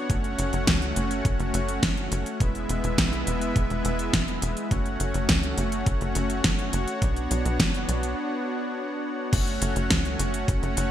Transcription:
Already playing: C#5 F#5
0.10 F#1 A3 C#4 F#4, kick, closed hi-hat
0.24 closed hi-hat
0.39 F#1, closed hi-hat
0.53 F#1, closed hi-hat
0.67 C#2, kick, snare, closed hi-hat
0.82 closed hi-hat
0.96 F#1, closed hi-hat
1.11 closed hi-hat
1.25 F#1, kick, closed hi-hat
1.39 F#1, closed hi-hat
1.54 F#1, closed hi-hat
1.68 closed hi-hat
1.83 F#1, kick, snare, closed hi-hat
1.97 closed hi-hat
2.12 F#1, closed hi-hat
2.26 closed hi-hat
2.40 E1 G#3 B3 E4 B4 E5, kick, closed hi-hat
2.55 closed hi-hat
2.69 E1, closed hi-hat
2.84 E1, closed hi-hat
2.98 B1, kick, snare, closed hi-hat
3.13 closed hi-hat
3.27 E1, closed hi-hat
3.41 closed hi-hat
3.56 E1, kick, closed hi-hat
3.70 E1, closed hi-hat
3.85 E1, closed hi-hat
3.99 closed hi-hat
4.13 E1, kick, snare, closed hi-hat
4.28 closed hi-hat
4.42 E1, closed hi-hat
4.57 closed hi-hat
4.71 F#1 A3 C#4 F#4 C#5 F#5, kick, closed hi-hat
4.86 closed hi-hat
5.00 F#1, closed hi-hat
5.14 F#1, closed hi-hat
5.29 C#2, kick, snare, closed hi-hat
5.43 closed hi-hat
5.58 F#1, closed hi-hat
5.72 closed hi-hat
5.86 F#1, kick, closed hi-hat
6.01 F#1, closed hi-hat
6.15 F#1, closed hi-hat
6.30 closed hi-hat
6.44 F#1, kick, snare, closed hi-hat
6.59 closed hi-hat
6.73 F#1, closed hi-hat
6.88 closed hi-hat
7.02 B1 B3 D4, kick, closed hi-hat
7.16 closed hi-hat
7.31 B1, closed hi-hat
7.45 B1, closed hi-hat
7.60 F#1, kick, snare, closed hi-hat
7.74 closed hi-hat
7.89 B1, closed hi-hat
8.03 closed hi-hat
9.33 F#1 A3 C#4 F#4 C#5 F#5, kick, closed hi-hat, crash
9.47 closed hi-hat
9.62 F#1, closed hi-hat
9.76 F#1, closed hi-hat
9.90 C#2, kick, snare, closed hi-hat
10.05 closed hi-hat
10.19 F#1, closed hi-hat
10.34 closed hi-hat
10.48 F#1, kick, closed hi-hat
10.63 F#1, closed hi-hat
10.77 F#1, closed hi-hat

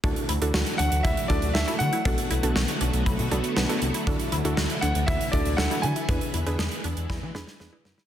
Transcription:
0.04 D2 E3 F#3 A3 D4 E4 F#4 A4, kick, closed hi-hat
0.16 closed hi-hat
0.29 D2 E4, closed hi-hat
0.42 D2 D4 E4 F#4 A4, closed hi-hat
0.54 D2 F#4, snare
0.66 closed hi-hat
0.78 D2 D4 F#5, closed hi-hat
0.92 D2, closed hi-hat
1.03 D2 E4 E5, kick, closed hi-hat
1.17 closed hi-hat
1.28 D2 D4 E4 F#4 A4 D5, kick, closed hi-hat
1.42 D2, closed hi-hat
1.53 D2 D4 E4 F#4 A4 E5, snare
1.68 D4 E4 F#4 A4, closed hi-hat
1.79 D3 F#5, closed hi-hat
1.93 E4, closed hi-hat
2.05 B1 D3 B3 D4 F#4 A4, kick, closed hi-hat
2.18 closed hi-hat
2.31 B1 E4, closed hi-hat
2.43 B1 B3 D4 F#4 A4, closed hi-hat
2.56 B1 F#4, snare
2.68 closed hi-hat
2.81 B1 D4, closed hi-hat
2.93 B1, closed hi-hat
3.06 B1 E4, kick, closed hi-hat
3.19 B2, closed hi-hat
3.31 B1 B3 D4 F#4 A4, closed hi-hat
3.44 closed hi-hat
3.57 B1 B3 D4 F#4 B4, snare
3.69 B3 D4 E4 F#4 A4, closed hi-hat
3.82 C2, closed hi-hat
3.94 E4, closed hi-hat
4.07 D2 E3 D4 E4 F#4 A4, kick, closed hi-hat
4.19 closed hi-hat
4.32 D2 E4, closed hi-hat
4.45 D2 D4 E4 F#4 A4, closed hi-hat
4.57 D2 F#4, snare
4.70 closed hi-hat
4.81 D2 D4 F#5, closed hi-hat
4.95 D2, closed hi-hat
5.06 D2 E4 E5, kick, closed hi-hat
5.21 closed hi-hat
5.32 D2 D4 E4 F#4 A4 D5, kick, closed hi-hat
5.45 D2, closed hi-hat
5.57 D2 D4 E4 F#4 A4 F#5, snare
5.71 D4 E4 F#4 A4, closed hi-hat
5.82 D3 G#5, closed hi-hat
5.96 E4, closed hi-hat
6.09 E2 G#3 B3 D4 E4 G#4 B4, kick, closed hi-hat
6.21 closed hi-hat
6.34 E2 E4, closed hi-hat
6.46 E2 D4 E4 G#4 B4, closed hi-hat
6.59 E2 G#4, snare
6.71 closed hi-hat
6.84 E2 D4, closed hi-hat
6.97 E2, closed hi-hat
7.10 E2 E4, kick, snare
7.22 E3
7.35 E2 D4 E4 G#4 B4, snare
7.47 snare
7.60 E2 D4 E4 G#4 B4, snare
7.73 D4 E4 G#4 B4
7.85 F#2, snare
7.98 E4, snare

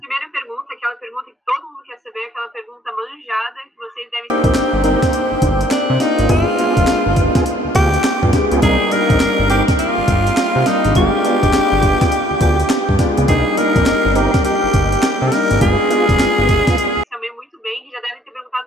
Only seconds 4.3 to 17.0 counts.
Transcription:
Already playing: A#3 C4 D4 D#4 G4
4.44 A#1 C4 D#4 A#4, kick, closed hi-hat
4.55 snare, clap, closed hi-hat
4.73 G1
4.83 C4 D#4 A#4, closed hi-hat
5.02 kick, snare, closed hi-hat
5.13 closed hi-hat
5.32 G1
5.42 G1, kick, closed hi-hat
5.61 closed hi-hat
5.71 D4, snare, clap, closed hi-hat
5.90 C3
6.00 A#3 D4 D#4 F4, snare, closed hi-hat
6.19 G#1, closed hi-hat
6.29 G1 G#3 B3 D4 F4 G#4, kick, closed hi-hat
6.58 G#3 A#3 B3 D4 F4 G#4, closed hi-hat
6.65 B3
6.77 F1, kick, closed hi-hat
6.87 G1, snare, clap, closed hi-hat
7.06 G1
7.16 kick, closed hi-hat
7.35 B3 F4 G#4, kick, snare, closed hi-hat
7.46 closed hi-hat
7.64 D2
7.74 D2 B3 F4 G4 G#4, kick, closed hi-hat
7.94 closed hi-hat
8.04 snare, clap, closed hi-hat
8.22 G2 B3 F4 G#4, kick
8.33 G#3 B3 D4 G4, kick, snare, closed hi-hat
8.51 C#2 B3 F4 G#4, closed hi-hat
8.62 C2 G3 A#3 C4 D4 D#4 G#4 A#4, kick, closed hi-hat
8.91 G3 A#3 D4 D#4 A#4, closed hi-hat
9.10 A#1 C4 D#4 A#4, kick, closed hi-hat
9.20 snare, clap, closed hi-hat
9.39 G1
9.50 C4 D#4 G4 A#4, closed hi-hat
9.68 kick, snare, closed hi-hat
9.79 F4, closed hi-hat
9.98 G1
10.08 G1, kick, closed hi-hat
10.27 closed hi-hat
10.37 snare, clap, closed hi-hat
10.56 C3
10.66 G3 A#3 D4 D#4, snare, closed hi-hat
10.85 G#1, closed hi-hat
10.95 G1 G#3 B3 D4 F4 G4 G#4, kick, closed hi-hat
11.24 G#3 B3 D4 F4 G#4, closed hi-hat
11.43 F1, kick, closed hi-hat
11.53 G1, snare, clap, closed hi-hat
11.72 G1
11.83 kick, closed hi-hat
12.01 B3 F4 G#4, kick, snare, closed hi-hat
12.12 closed hi-hat
12.31 D2
12.41 D2 B3 F4 G4 G#4, kick, closed hi-hat
12.60 closed hi-hat
12.70 snare, clap, closed hi-hat
12.89 G2, kick
12.99 G#3 B3 D4 F4, kick, snare, closed hi-hat
13.17 C#2 B3 F4 G#4, closed hi-hat
13.28 C2 G3 A#3 C4 D4 D#4 G#4 A#4, kick, closed hi-hat
13.57 G3 A#3 D4 D#4 A#4, closed hi-hat
13.76 A#1 C4 D#4 A#4, kick, closed hi-hat
13.86 G1, snare, clap, closed hi-hat
14.06 G1
14.15 C4 D#4 G4 A#4, closed hi-hat
14.34 kick, snare, closed hi-hat
14.45 G4, closed hi-hat
14.64 G1
14.74 G1, kick, closed hi-hat
14.92 closed hi-hat
15.03 snare, clap, closed hi-hat
15.22 C3
15.28 A4
15.32 G3 A#3 D4 D#4 A#4, snare, closed hi-hat
15.51 G#1, closed hi-hat
15.61 G1 G#3 B3 D4 F4 G#4, kick, closed hi-hat
15.90 G#3 B3 D4 F4 G#4, closed hi-hat
16.09 F1, kick, closed hi-hat
16.19 G1, snare, clap, closed hi-hat
16.38 G1
16.49 kick, closed hi-hat
16.67 B3 F4 G#4, kick, snare, closed hi-hat
16.78 closed hi-hat
16.97 D2

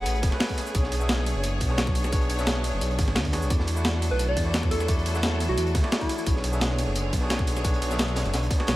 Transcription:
Already playing: A3 C#4 G#4 B4 E5 F#5
0.06 A1, closed hi-hat, cabasa
0.15 closed hi-hat
0.23 E1, kick, snare, closed hi-hat, ride, cabasa
0.31 A3 C#4 G#4 B4, snare
0.40 snare, closed hi-hat, open hi-hat, cabasa
0.49 kick, closed hi-hat
0.58 snare, closed hi-hat, ride
0.67 closed hi-hat, cabasa
0.74 B1 B3 D4 G#4 C#5, kick, closed hi-hat, cabasa
0.83 snare
0.92 B1, closed hi-hat, ride
0.99 B3 D4 G#4 E5, cabasa
1.09 snare, closed hi-hat, cabasa
1.18 snare
1.26 closed hi-hat, ride, cabasa
1.35 F#1
1.44 closed hi-hat, cabasa
1.60 B1, kick, closed hi-hat, ride, cabasa
1.69 B3 D4 G#4 C#5
1.78 snare, closed hi-hat, cabasa
1.87 kick, closed hi-hat
1.95 closed hi-hat, ride
2.04 snare, cabasa
2.12 B3 D4 G#4 C#5, kick, closed hi-hat, cabasa
2.21 closed hi-hat
2.29 B1, closed hi-hat, ride
2.37 B3 D4 G#4 E5, snare, closed hi-hat, cabasa
2.47 snare, closed hi-hat, cabasa
2.64 closed hi-hat, ride, cabasa
2.73 F#1
2.81 B1, closed hi-hat, cabasa
2.91 closed hi-hat
2.99 G#1, kick, snare, closed hi-hat, ride, cabasa
3.08 snare
3.15 D2, snare, closed hi-hat, open hi-hat, cabasa
3.25 kick, closed hi-hat
3.32 E2 B3 D4 G#4 C#5, snare, closed hi-hat, ride
3.42 B1, closed hi-hat, cabasa
3.50 E2 F#3 A3 E4 F#4 A4 D5, kick, closed hi-hat, cabasa
3.59 snare
3.67 E2, closed hi-hat, ride
3.75 A3 E4 F#4 F#5, cabasa
3.85 snare, closed hi-hat, cabasa
3.94 snare
4.02 closed hi-hat, ride, cabasa
4.11 B1 B4
4.19 closed hi-hat, cabasa
4.28 D5
4.37 E2, kick, closed hi-hat, ride, cabasa
4.45 A3 E4 F#4 D5
4.54 snare, closed hi-hat, cabasa
4.63 kick, closed hi-hat
4.71 A4, closed hi-hat, ride
4.80 snare, cabasa
4.88 A3 E4 F#4 D5, kick, closed hi-hat, cabasa
4.99 closed hi-hat
5.06 E2, closed hi-hat, ride
5.13 A3 E4 F#4 F#5, snare, cabasa
5.23 snare, closed hi-hat, cabasa
5.40 closed hi-hat, ride, cabasa
5.49 B1 F#4
5.57 E2, closed hi-hat, cabasa
5.67 closed hi-hat
5.74 D2, kick, snare, closed hi-hat, ride, cabasa
5.83 A3 E4 F#4 D5, snare
5.92 snare, closed hi-hat, open hi-hat, cabasa
6.01 E4, kick, closed hi-hat
6.09 snare, closed hi-hat, ride
6.18 E4, closed hi-hat, cabasa
6.26 B1 D3 B3 D4 E4 G#4 C#5, kick, closed hi-hat, cabasa
6.36 snare
6.44 B1, closed hi-hat, ride
6.52 B3 D4 G#4 E5, cabasa
6.61 snare, closed hi-hat, cabasa
6.70 snare
6.78 closed hi-hat, ride, cabasa
6.87 F#1
6.96 closed hi-hat, cabasa
7.13 B1, kick, closed hi-hat, ride, cabasa
7.20 B3 D4 G#4 C#5
7.30 snare, closed hi-hat, cabasa
7.39 kick, closed hi-hat
7.47 closed hi-hat, ride
7.57 snare, cabasa
7.64 B3 D4 G#4 C#5, kick, closed hi-hat, cabasa
7.74 closed hi-hat
7.82 B1, closed hi-hat, ride, cabasa
7.89 B3 D4 G#4 E5, snare, closed hi-hat, cabasa
7.99 snare, closed hi-hat, cabasa
8.08 closed hi-hat
8.16 snare, closed hi-hat, ride, cabasa
8.25 F#1, snare, closed hi-hat
8.34 B1, snare, closed hi-hat, cabasa
8.43 closed hi-hat
8.51 kick, snare, closed hi-hat, ride, cabasa
8.58 B3 D4 G#4 C#5, snare
8.67 B1, snare, closed hi-hat, cabasa

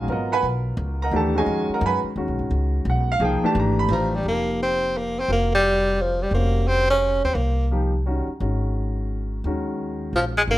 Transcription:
0.08 G#1 F#3 B3 F4 A#4 F#5 A#5
0.12 D#5
0.32 B4 F#5 G#5 B5
0.43 B1
0.77 C#2
1.02 A#4 D#5 F#5 A#5
1.11 D#2 E3 A3 D4 G4
1.16 A4 A5
1.35 D#3 G#3 C#4 F#4 G#4 C#5 D#5 G#5
1.46 F2
1.69 muted upright bass stroke
1.74 A#4 D#5 F#5 A#5
1.81 F#2
1.86 B4 F#5 G#5 B5
2.03 muted upright bass stroke
2.16 D#2 D#3 G#3 C#4 F#4
2.28 B1
2.39 G#1
2.51 C#2
2.85 B1
2.90 F#5
3.12 F5
3.20 C2 F3 A#3 D#4 G#4
3.25 G5
3.42 E3 A3 D4 G4 A5, muted upright bass stroke
3.55 G#1
3.59 A#5
3.79 B5
3.89 A1 F3
3.93 A#5
4.15 G3
4.23 F1 F3 A#3 D#4 G4
4.28 A#3
4.63 C4
4.97 A#3
5.20 C4
5.28 F1 C4 F4 F#4 A#4
5.32 A#3
5.55 G3
6.02 F3
6.23 G3
6.31 F1 G3 A#3 C#4 F#4 C5
6.68 C4
6.90 C#4
7.24 D#2 C4
7.35 C2 A#3
7.71 F3 A#3 D#4 G4
8.06 D#3 G3 C#4 F#4
8.27 muted upright bass stroke
8.40 G#1 D#3 G#3 C#4 F#4
9.44 D#2 D#3 G#3 C#4 F#4
10.13 A#1 F3
10.38 G#3
10.48 G#1 D#3 G#3 A#3 C#4 F#4

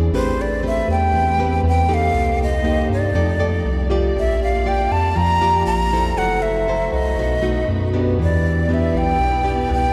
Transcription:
Already playing: E2 C4 G#4 D5
0.12 A1 A3 C4 D4 G4 B4 C5
0.41 D5
0.63 C4 G4 B4 E5
0.88 E2 G4 G5
1.12 E2 E3
1.39 C4 G4 B4
1.63 E2
1.69 G5
1.89 A#3 D#4 G4 A4
1.94 F5
2.13 C2 C3 A#3 D#4 C5
2.43 D#5
2.64 A#3 D#4 G4
2.89 G2
2.93 D5
3.14 F2 F3 A3 D#4 A4 D5
3.39 D#4 A4 D5
3.65 C2
3.90 F4 G4 D5
4.16 A#1 A#3 F4 G4 E5
4.43 F5
4.66 F4 G4 D5 G5
4.91 F2 A5
5.15 F2 F3 A#5
5.41 F4 G4 D5
5.66 A#1 A#5
5.93 E4 A4 C5
6.17 F#1 F#3 A3 E4 F#4 A4 C5 F#5
6.42 E5
6.68 E4 A4 C5
6.92 C2 C5 D#5
7.17 B1 B2 A3 D#4 F#4 B4
7.42 A3 D#4 F#4
7.68 F#2
7.93 B3 D4 G4
8.18 E2 E3 B3 E4 G4 D5
8.23 D5
8.69 B3 D4 G4
8.73 E5
8.94 B1 E4 G5
9.19 B1 B2
9.44 B3 D4 G4
9.69 C2 B4
9.73 G5

